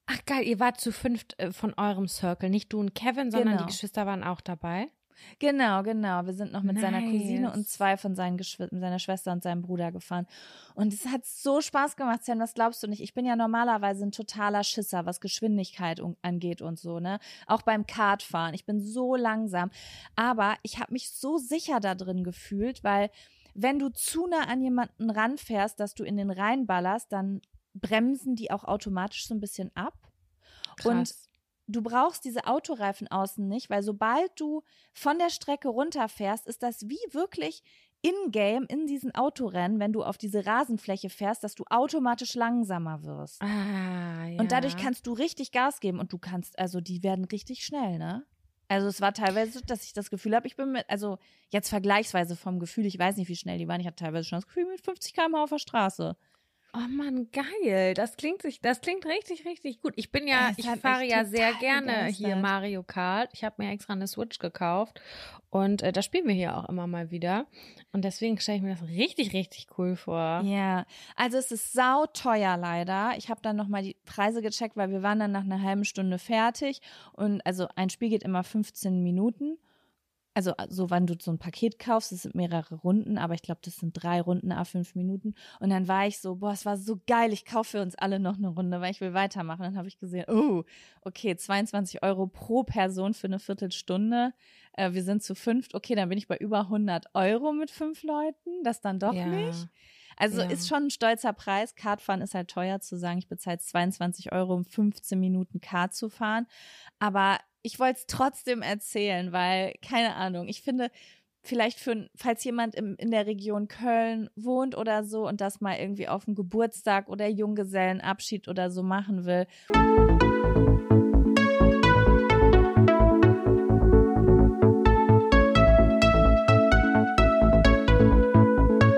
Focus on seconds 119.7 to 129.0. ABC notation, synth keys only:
X:1
M:4/4
L:1/16
Q:1/4=129
K:A
V:1 name="Synth keys"
[A,CEA]2 z2 [A,CEF]2 z [A,CEA]2 z [A,CEA]2 z [A,CEA]2 z | [A,CFA]2 z2 [A,CFA]2 z [A,CFA]2 z [A,CFA]2 z [A,CFA]2 z | [A,CFA]2 z2 [A,CFA]2 z [A,CFA]2 z [A,CFA]2 z [A,CFA]2 z | [A,CEA]2 z2 [A,CEF]2 z [A,CEA]2 z [A,CEA]2 z [A,CEA]2 z |
[A,CEF]2 z2 [A,CEA]2 z [A,CEA]2 z [A,CEA]2 z [A,CEA]2 z |]